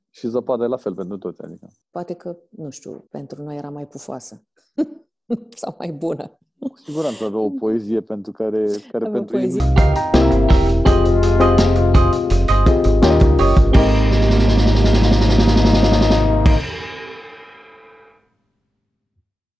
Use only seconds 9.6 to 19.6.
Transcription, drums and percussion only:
9.60 closed hi-hat medium
9.78 kick medium
9.78 closed hi-hat medium
9.95 closed hi-hat medium
10.14 snare loud
10.14 closed hi-hat medium
10.32 closed hi-hat soft
10.50 kick medium
10.50 snare soft
10.50 open hi-hat medium
10.69 closed hi-hat medium
10.86 kick loud
10.86 closed hi-hat medium
11.05 closed hi-hat soft
11.23 closed hi-hat medium
11.40 closed hi-hat soft
11.58 snare loud
11.58 closed hi-hat loud
11.75 closed hi-hat soft
11.95 kick loud
11.95 closed hi-hat medium
12.12 closed hi-hat medium
12.30 closed hi-hat medium
12.48 closed hi-hat medium
12.66 kick medium
12.66 closed hi-hat medium
12.84 closed hi-hat medium
13.02 snare loud
13.02 closed hi-hat medium
13.20 kick medium
13.20 closed hi-hat soft
13.38 open hi-hat medium
13.57 kick medium
13.57 closed hi-hat medium
13.74 kick loud
13.74 crash medium
14.11 snare soft
14.21 snare soft
14.30 snare medium
14.38 snare soft
14.48 snare medium
14.57 snare medium
14.66 snare medium
14.74 snare medium
14.84 snare medium
14.93 snare medium
15.02 snare medium
15.11 snare medium
15.20 snare medium
15.29 snare medium
15.38 snare medium
15.47 snare medium
15.56 snare medium
15.64 snare medium
15.73 snare medium
15.83 snare medium
15.92 snare medium
16.01 snare medium
16.10 snare medium
16.46 kick loud
16.46 crash loud

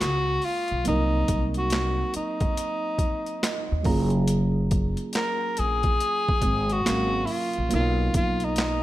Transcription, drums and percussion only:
0.01 snare loud
0.01 clap medium
0.01 closed hi-hat medium
0.42 open hi-hat soft
0.68 closed hi-hat soft
0.85 closed hi-hat medium
1.28 kick medium
1.28 closed hi-hat medium
1.54 closed hi-hat soft
1.70 snare loud
1.70 clap medium
1.70 closed hi-hat medium
2.14 closed hi-hat medium
2.40 kick medium
2.40 closed hi-hat soft
2.57 closed hi-hat medium
2.99 kick medium
2.99 closed hi-hat medium
3.26 closed hi-hat soft
3.43 snare loud
3.43 clap medium
3.43 closed hi-hat medium
3.84 kick loud
3.84 open hi-hat soft
4.10 closed hi-hat soft
4.28 closed hi-hat medium
4.71 kick medium
4.71 closed hi-hat medium
4.97 closed hi-hat soft
5.13 snare loud
5.13 clap medium
5.13 closed hi-hat medium
5.57 closed hi-hat medium
5.83 kick medium
5.83 closed hi-hat soft
6.00 closed hi-hat medium
6.29 kick loud
6.42 kick medium
6.42 closed hi-hat medium
6.70 closed hi-hat soft
6.86 snare medium
6.86 clap medium
6.86 closed hi-hat medium
7.27 open hi-hat soft
7.53 closed hi-hat soft
7.71 closed hi-hat medium
8.14 kick medium
8.14 closed hi-hat medium
8.40 closed hi-hat soft
8.56 snare loud
8.56 clap medium
8.56 closed hi-hat medium

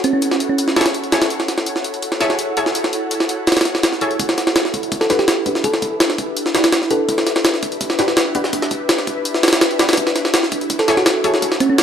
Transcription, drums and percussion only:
0.04 closed hi-hat medium
0.22 closed hi-hat medium
0.31 snare soft
0.40 closed hi-hat medium
0.58 closed hi-hat medium
0.68 snare soft
0.76 snare medium
0.76 closed hi-hat medium
0.81 snare medium
0.81 closed hi-hat medium
0.86 snare loud
0.86 closed hi-hat medium
0.94 closed hi-hat medium
1.04 closed hi-hat soft
1.12 snare loud
1.12 closed hi-hat medium
1.22 snare loud
1.22 closed hi-hat medium
1.30 closed hi-hat medium
1.40 snare medium
1.48 snare soft
1.48 closed hi-hat medium
1.58 snare medium
1.66 closed hi-hat medium
1.76 snare soft
1.84 closed hi-hat medium
1.94 closed hi-hat soft
2.02 closed hi-hat medium
2.12 snare soft
2.21 snare medium
2.21 closed hi-hat medium
2.30 snare soft
2.39 closed hi-hat medium
2.57 closed hi-hat medium
2.66 snare soft
2.75 closed hi-hat medium
2.84 snare soft
2.93 closed hi-hat medium
3.11 closed hi-hat medium
3.20 snare soft
3.29 closed hi-hat medium
3.47 snare medium
3.47 closed hi-hat medium
3.52 snare medium
3.52 closed hi-hat medium
3.57 snare medium
3.57 closed hi-hat medium
3.61 snare medium
3.61 closed hi-hat medium
3.65 snare soft
3.65 closed hi-hat medium
3.75 snare medium
3.83 snare loud
3.83 closed hi-hat medium
3.93 snare soft
4.01 closed hi-hat medium
4.11 closed hi-hat soft
4.20 kick loud
4.20 closed hi-hat medium
4.29 snare medium
4.38 snare soft
4.38 closed hi-hat medium
4.47 snare medium
4.56 snare loud
4.56 closed hi-hat medium
4.65 snare soft
4.74 kick medium
4.74 closed hi-hat medium
4.83 closed hi-hat soft
4.92 kick loud
4.92 closed hi-hat medium
5.01 snare soft
5.10 snare medium
5.10 closed hi-hat medium
5.19 snare soft
5.28 snare loud
5.28 closed hi-hat medium
5.46 kick medium
5.46 closed hi-hat medium
5.55 snare soft
5.64 kick loud
5.64 closed hi-hat medium
5.74 snare soft
5.82 kick loud
5.82 closed hi-hat medium
6.00 snare loud
6.00 closed hi-hat medium
6.10 snare medium
6.18 kick medium
6.18 closed hi-hat medium
6.37 closed hi-hat medium
6.46 snare soft
6.55 snare loud
6.55 closed hi-hat medium
6.64 snare loud
6.64 closed hi-hat medium
6.72 snare loud
6.72 closed hi-hat medium
6.82 snare soft
6.91 closed hi-hat medium
7.09 kick loud
7.09 closed hi-hat medium
7.18 snare medium
7.27 snare soft
7.27 closed hi-hat medium
7.36 snare medium
7.45 snare loud
7.45 closed hi-hat medium
7.54 snare soft
7.63 kick medium
7.63 closed hi-hat medium
7.72 closed hi-hat soft
7.81 kick loud
7.81 closed hi-hat medium
7.90 snare soft
7.99 snare medium
7.99 closed hi-hat medium
8.08 snare soft
8.17 snare loud
8.17 closed hi-hat medium
8.35 kick medium
8.35 closed hi-hat medium
8.44 snare soft
8.53 kick loud
8.53 closed hi-hat medium
8.62 snare soft
8.71 kick medium
8.71 closed hi-hat medium
8.89 snare loud
8.89 closed hi-hat medium
8.98 snare soft
9.07 kick loud
9.07 closed hi-hat medium
9.25 closed hi-hat medium
9.34 snare soft
9.43 snare medium
9.43 closed hi-hat medium
9.48 snare medium
9.48 closed hi-hat medium
9.53 snare loud
9.53 closed hi-hat medium
9.61 snare loud
9.61 closed hi-hat medium
9.71 closed hi-hat soft
9.79 snare loud
9.79 closed hi-hat medium
9.89 snare medium
9.89 closed hi-hat medium
9.93 snare medium
9.93 closed hi-hat medium
9.97 kick loud
9.97 closed hi-hat medium
10.07 snare medium
10.16 snare soft
10.16 closed hi-hat medium
10.25 snare medium
10.34 snare loud
10.34 closed hi-hat medium
10.43 snare soft
10.52 kick loud
10.52 closed hi-hat medium
10.61 closed hi-hat soft
10.70 kick loud
10.70 closed hi-hat medium
10.79 snare medium
10.88 snare medium
10.88 closed hi-hat medium
10.97 snare soft
11.06 snare loud
11.06 closed hi-hat medium
11.24 kick loud
11.24 closed hi-hat medium
11.34 snare soft
11.42 kick loud
11.42 closed hi-hat medium
11.52 snare medium
11.60 kick loud
11.60 closed hi-hat medium
11.78 snare loud
11.78 closed hi-hat medium

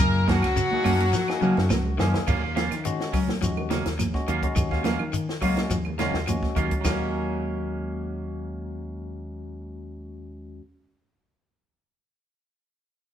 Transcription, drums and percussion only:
0.00 kick loud
0.00 ride bell medium
0.00 claves medium
0.28 kick medium
0.28 snare medium
0.28 ride bell medium
0.28 high conga medium
0.28 shekere soft
0.42 snare soft
0.42 ride bell medium
0.42 claves medium
0.56 ride bell medium
0.56 low conga medium
0.56 shekere medium
0.71 high conga medium
0.84 open hi-hat medium
0.84 high conga medium
0.84 low conga medium
0.84 claves medium
0.84 shekere soft
1.00 ride bell medium
1.13 snare medium
1.13 shekere loud
1.28 snare medium
1.28 claves medium
1.42 low conga medium
1.42 shekere soft
1.57 snare medium
1.57 high conga medium
1.70 snare medium
1.70 high conga loud
1.70 claves medium
1.70 shekere medium
1.85 low conga medium
1.99 snare medium
1.99 low conga medium
1.99 shekere soft
2.14 snare medium
2.14 low conga loud
2.27 kick medium
2.27 crash medium
2.27 high conga soft
2.27 low conga medium
2.27 claves medium
2.27 shekere medium
2.57 snare medium
2.57 closed hi-hat medium
2.57 high conga medium
2.57 shekere soft
2.71 snare soft
2.71 closed hi-hat medium
2.71 claves medium
2.85 closed hi-hat medium
2.85 high conga soft
2.85 shekere medium
3.00 snare medium
3.13 kick medium
3.13 snare soft
3.13 open hi-hat medium
3.13 claves medium
3.13 shekere soft
3.28 snare medium
3.28 high conga medium
3.28 low conga medium
3.42 snare soft
3.42 closed hi-hat medium
3.42 high conga soft
3.42 shekere medium
3.57 low conga medium
3.57 claves medium
3.71 snare medium
3.71 closed hi-hat medium
3.71 high conga medium
3.71 shekere soft
3.86 snare medium
3.86 closed hi-hat medium
3.99 snare soft
3.99 closed hi-hat medium
3.99 high conga medium
3.99 claves medium
3.99 shekere medium
4.14 kick medium
4.14 snare soft
4.28 closed hi-hat soft
4.28 shekere soft
4.43 kick medium
4.43 closed hi-hat medium
4.56 kick medium
4.56 closed hi-hat medium
4.56 high conga soft
4.56 low conga medium
4.56 claves medium
4.56 shekere medium
4.71 kick medium
4.71 snare soft
4.84 snare medium
4.84 closed hi-hat medium
4.84 high conga medium
4.84 shekere soft
4.99 claves medium
5.13 closed hi-hat medium
5.13 high conga soft
5.13 shekere medium
5.29 snare medium
5.42 kick medium
5.42 open hi-hat medium
5.42 claves medium
5.42 shekere soft
5.57 snare medium
5.57 closed hi-hat medium
5.57 high conga medium
5.57 low conga medium
5.70 snare soft
5.70 closed hi-hat medium
5.70 high conga soft
5.70 shekere medium
5.85 low conga medium
5.85 claves medium
5.99 snare medium
5.99 closed hi-hat soft
5.99 high conga medium
5.99 shekere soft
6.14 snare medium
6.27 closed hi-hat medium
6.27 high conga medium
6.27 claves medium
6.27 shekere medium
6.43 kick medium
6.43 snare soft
6.56 kick medium
6.56 closed hi-hat soft
6.56 shekere soft
6.71 kick medium
6.71 closed hi-hat medium
6.85 kick medium
6.85 snare medium
6.85 crash medium
6.85 low conga loud
6.85 claves medium
6.85 shekere medium

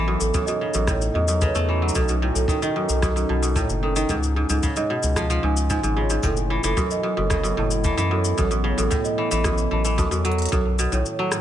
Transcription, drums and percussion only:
0.21 cabasa medium
0.34 kick loud
0.34 cabasa medium
0.47 cabasa soft
0.74 cabasa medium
0.87 kick loud
0.87 cross-stick medium
0.87 cabasa medium
1.01 cabasa soft
1.28 cabasa medium
1.41 kick loud
1.41 cabasa medium
1.55 cabasa soft
1.89 cabasa medium
1.95 kick loud
1.95 cabasa medium
2.08 cabasa soft
2.36 cabasa medium
2.48 kick loud
2.48 cabasa medium
2.62 cabasa soft
2.89 cabasa medium
3.02 kick loud
3.02 cross-stick medium
3.02 cabasa medium
3.17 cabasa soft
3.43 cabasa medium
3.56 kick loud
3.56 cabasa medium
3.70 cabasa soft
3.96 cabasa medium
4.09 kick medium
4.09 cabasa medium
4.23 cabasa soft
4.50 cabasa medium
4.63 kick loud
4.63 cabasa medium
4.76 cabasa soft
5.03 cabasa medium
5.16 kick loud
5.16 cross-stick medium
5.16 cabasa medium
5.30 cabasa soft
5.57 cabasa medium
5.70 kick loud
5.70 cabasa medium
5.84 cabasa soft
6.10 cabasa medium
6.23 kick medium
6.23 cabasa soft
6.37 cabasa soft
6.64 cabasa medium
6.77 kick loud
6.77 cabasa medium
6.91 cabasa soft
7.30 kick loud
7.30 cross-stick medium
7.30 cabasa medium
7.45 cabasa soft
7.71 cabasa medium
7.84 kick loud
7.84 cabasa medium
7.98 cabasa soft
8.25 cabasa medium
8.38 kick loud
8.38 cabasa medium
8.51 cabasa soft
8.78 cabasa medium
8.91 kick loud
8.91 cabasa medium
9.05 cabasa soft
9.32 cabasa medium
9.44 kick loud
9.44 cross-stick medium
9.44 cabasa medium
9.58 cabasa soft
9.85 cabasa medium
9.98 kick loud
9.98 cabasa medium
10.12 cabasa soft
10.25 closed hi-hat medium
10.32 closed hi-hat medium
10.38 closed hi-hat soft
10.42 closed hi-hat soft
10.45 closed hi-hat medium
10.49 kick loud
10.49 closed hi-hat medium
10.49 cabasa soft
10.79 cabasa medium
10.92 cabasa soft
11.06 cabasa soft
11.32 cross-stick medium
11.32 cabasa medium

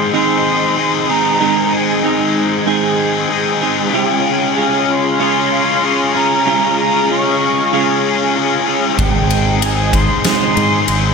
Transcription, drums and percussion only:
8.99 kick loud
8.99 ride medium
9.30 ride medium
9.62 ride medium
9.93 kick medium
9.93 ride medium
10.24 snare loud
10.24 ride medium
10.57 ride medium
10.88 ride medium

